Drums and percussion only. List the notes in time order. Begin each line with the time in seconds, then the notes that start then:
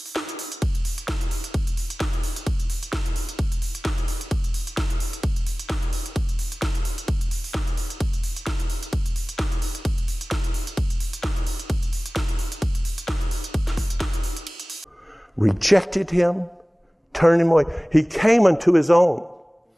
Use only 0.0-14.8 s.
0.06 open hi-hat
0.16 snare
0.29 closed hi-hat
0.39 open hi-hat
0.52 closed hi-hat
0.62 kick, ride
0.75 closed hi-hat
0.85 open hi-hat
0.98 closed hi-hat
1.08 kick, snare, ride
1.21 closed hi-hat
1.31 open hi-hat
1.44 closed hi-hat
1.54 kick, ride
1.67 closed hi-hat
1.77 open hi-hat
1.90 closed hi-hat
2.00 kick, snare, ride
2.13 closed hi-hat
2.23 open hi-hat
2.36 closed hi-hat
2.47 kick, ride
2.60 closed hi-hat
2.70 open hi-hat
2.83 closed hi-hat
2.93 kick, snare, ride
3.06 closed hi-hat
3.16 open hi-hat
3.29 closed hi-hat
3.39 kick, ride
3.52 closed hi-hat
3.62 open hi-hat
3.75 closed hi-hat
3.85 kick, snare, ride
3.98 closed hi-hat
4.08 open hi-hat
4.21 closed hi-hat
4.31 kick, ride
4.44 closed hi-hat
4.54 open hi-hat
4.67 closed hi-hat
4.77 kick, snare, ride
4.90 closed hi-hat
5.00 open hi-hat
5.13 closed hi-hat
5.23 kick, ride
5.36 closed hi-hat
5.46 open hi-hat
5.59 closed hi-hat
5.70 kick, snare, ride
5.83 closed hi-hat
5.93 open hi-hat
6.06 closed hi-hat
6.16 kick, ride
6.29 closed hi-hat
6.39 open hi-hat
6.52 closed hi-hat
6.62 kick, snare, ride
6.75 closed hi-hat
6.85 open hi-hat
6.98 closed hi-hat
7.08 kick, ride
7.21 closed hi-hat
7.31 open hi-hat
7.44 open hi-hat
7.54 kick, snare, ride
7.67 closed hi-hat
7.77 open hi-hat
7.90 closed hi-hat
8.00 kick, ride
8.13 closed hi-hat
8.23 open hi-hat
8.36 closed hi-hat
8.47 kick, snare, ride
8.60 closed hi-hat
8.70 open hi-hat
8.83 closed hi-hat
8.93 kick, ride
9.06 closed hi-hat
9.16 open hi-hat
9.29 closed hi-hat
9.39 kick, snare, ride
9.52 closed hi-hat
9.62 open hi-hat
9.75 closed hi-hat
9.85 kick, ride
9.98 closed hi-hat
10.08 open hi-hat
10.21 closed hi-hat
10.31 kick, snare, ride
10.44 closed hi-hat
10.54 open hi-hat
10.67 closed hi-hat
10.77 kick, ride
10.90 closed hi-hat
11.00 open hi-hat
11.13 closed hi-hat
11.23 kick, snare, ride
11.36 closed hi-hat
11.47 open hi-hat
11.59 closed hi-hat
11.70 kick, ride
11.83 closed hi-hat
11.93 open hi-hat
12.06 closed hi-hat
12.16 kick, snare, ride
12.29 closed hi-hat
12.39 open hi-hat
12.52 closed hi-hat
12.62 kick, ride
12.75 closed hi-hat
12.85 open hi-hat
12.98 closed hi-hat
13.08 kick, snare, ride
13.21 closed hi-hat
13.31 open hi-hat
13.44 closed hi-hat
13.54 kick, ride
13.67 snare, closed hi-hat
13.77 kick, open hi-hat
13.90 closed hi-hat
14.00 kick, snare, ride
14.13 closed hi-hat
14.24 open hi-hat
14.37 closed hi-hat
14.47 ride
14.60 closed hi-hat
14.70 open hi-hat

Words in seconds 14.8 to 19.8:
rejected him, turned him away. He came unto his own,